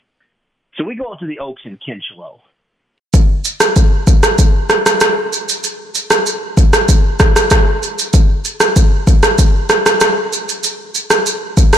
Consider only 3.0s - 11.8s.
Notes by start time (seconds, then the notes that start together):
3.14 kick, shaker
3.45 shaker
3.60 cross-stick, shaker
3.76 kick, shaker
4.07 kick, shaker
4.23 cross-stick, shaker
4.39 kick, shaker
4.70 cross-stick, shaker
4.86 cross-stick, shaker
5.01 cross-stick, shaker
5.33 shaker
5.49 shaker
5.64 shaker
5.95 shaker
6.11 cross-stick, shaker
6.27 shaker
6.57 kick, shaker
6.73 cross-stick, shaker
6.89 kick, shaker
7.20 kick, cross-stick, shaker
7.36 cross-stick, shaker
7.51 kick, cross-stick, shaker
7.83 shaker
7.99 shaker
8.14 kick, shaker
8.45 shaker
8.60 cross-stick, shaker
8.76 kick, shaker
9.07 kick, shaker
9.23 cross-stick, shaker
9.39 kick, shaker
9.70 cross-stick, shaker
9.86 cross-stick, shaker
10.01 cross-stick, shaker
10.33 shaker
10.49 shaker
10.64 shaker
10.95 shaker
11.10 cross-stick, shaker
11.26 shaker
11.57 kick, shaker
11.73 cross-stick, shaker